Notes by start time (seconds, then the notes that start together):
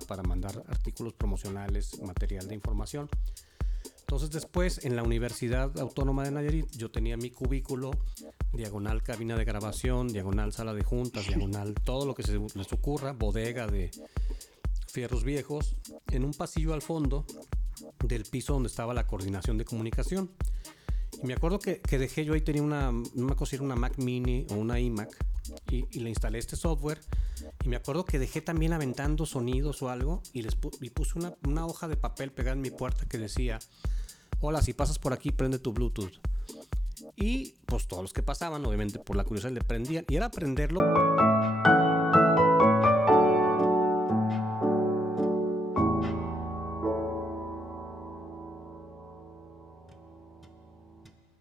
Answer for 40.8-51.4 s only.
Already playing: E3 A3 C#4 D5 D6
40.95 C#5 C#6
41.18 A2 E5 C#6 E6
41.65 E3 A3 C#4 F#5 F#6
42.13 E3 A3 C#4 E5 E6
42.37 B4 B5
42.60 A2 C#5 C#6
42.84 D5 D6
43.07 F#3 A3 D4 A4 F#5 A5
43.58 F#3 A3 D4
44.09 A2
44.61 F#3 A3 D4
45.18 F#3 A3 D4
45.76 A1 E2 C#6
46.83 E4 A4 C#5